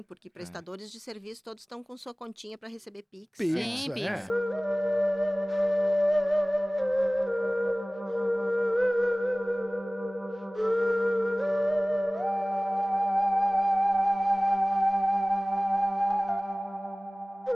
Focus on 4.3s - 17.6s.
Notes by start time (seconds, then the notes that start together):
Already playing: G3 A#4
4.51 D#5
4.59 D#5
4.64 D5
5.48 D5
6.78 C5
7.22 C5
7.27 A#4
8.07 A#4
8.80 B4
8.99 A#4
9.21 B4
9.40 A#4
10.56 A4
10.71 A#4
11.39 D5
12.23 G5
16.10 G#5
16.20 G5
16.29 F5
16.39 G5
17.45 G3 C5
17.52 A#4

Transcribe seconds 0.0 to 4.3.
porque prestadores de serviço todos estão com sua continha para receber Pix. Pix. Sim, é. Pix.